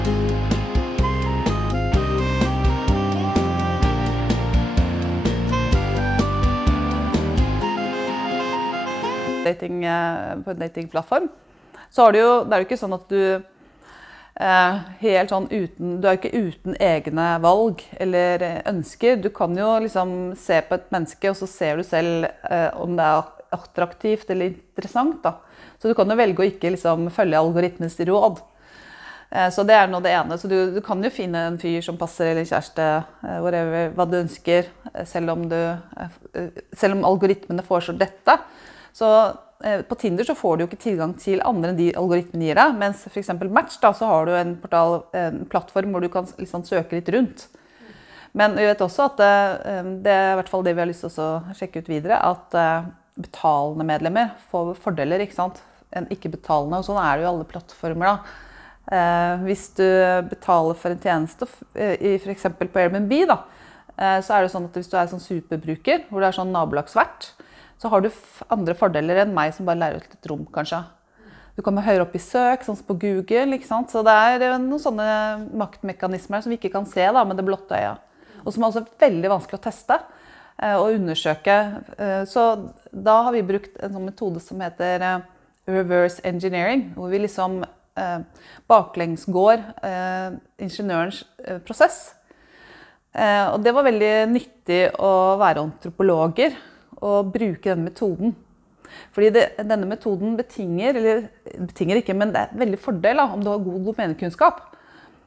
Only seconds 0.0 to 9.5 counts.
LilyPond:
<<
  \new Staff \with { instrumentName = "Harmonica" } { \time 4/4 \key f \dorian \tempo 4 = 127 r2 c'''8 bes''8 ees''8 f''8 | ees''8 c''8 g'8 bes'8 g'8 g'4.~ | g'4. r2 c''8 | f''8 g''8 d''2 r4 |
\tuplet 3/2 { bes''8 f''8 c''8 bes''8 f''8 c''8 bes''8 f''8 c''8 } c''4 | }
  \new Staff \with { instrumentName = "Tonewheel organ" } { \time 4/4 \key f \dorian r1 | <ees' c''>1 | <d' f' bes'>1 | <d' g' b'>2.~ <d' g' b'>8 <f' aes' c''>8~ |
<f' aes' c''>1 | }
  \new Staff \with { instrumentName = "Steel-string acoustic guitar" } { \time 4/4 \key f \dorian <aes c' f' aes'>8 <c' f' aes'>8 <aes c' f' aes'>8 <c' f' aes'>4. <aes c' f' aes'>8 <c' f' aes'>8 | <c ees g c' d' g'>8 <g c' d' g'>8 <g c' d' g'>8 <g c' g'>4. <g c' d' g'>8 <g c' d' g'>8 | <bes, d f bes d' bes'>8 <f bes d' bes'>8 <f bes d' bes'>8 <f bes d' bes'>4. <f bes d' bes'>8 <f bes d' bes'>8 | <g, d g b d' b'>8 <g b d' b'>8 <g b d' b'>8 <g b d' b'>4. <g b d' b'>8 <c' f' aes'>8 |
<aes c' f' aes'>8 <c' f' aes'>8 <aes c' f' aes'>8 <c' f' aes'>4. <aes c' f' aes'>8 <c' f' aes'>8 | }
  \new Staff \with { instrumentName = "Overdriven electric guitar" } { \time 4/4 \key f \dorian <aes c' f' aes'>4 <aes c' f' aes'>2~ <aes c' f' aes'>8 r8 | <c g c' ees' g'>4. <c g c' ees' g'>2~ <c g c' ees' g'>8 | <bes, d f bes d' bes'>4. <bes, d f bes d' bes'>2~ <bes, d f bes d' bes'>8 | <g, d g b d' g'>4. <g, d g b d' g'>2 <aes c' f' aes'>8~ |
<aes c' f' aes'>4 <aes c' f' aes'>2~ <aes c' f' aes'>8 r8 | }
  \new Staff \with { instrumentName = "Fingered electric bass" } { \clef bass \time 4/4 \key f \dorian aes,,4. r8 c,4 aes,,4 | c,2 g,4 f,4 | bes,,2 f,4 bes,,4 | g,,2 d,4 ees,8 aes,,8 |
r1 | }
  \new DrumStaff \with { instrumentName = "Drums" } \drummode { \time 4/4 cymr8 cymr8 <cymr sn>8 <bd cymr>8 <bd cymr>8 cymr8 <cymr sn>8 cymr8 | <bd cymr>8 <cymr sn>8 <cymr sn>8 <bd cymr sn>8 <bd cymr>8 cymr8 <cymr sn>8 cymr8 | <bd cymr>8 <cymr sn>8 <cymr sn>8 <bd cymr>8 <bd cymr>8 cymr8 <cymr sn>8 cymr8 | <bd cymr>8 cymr8 <cymr sn>8 <bd cymr>8 <bd cymr>8 cymr8 <cymr sn>8 <bd cymr>8 |
r4 r4 r4 r4 | }
>>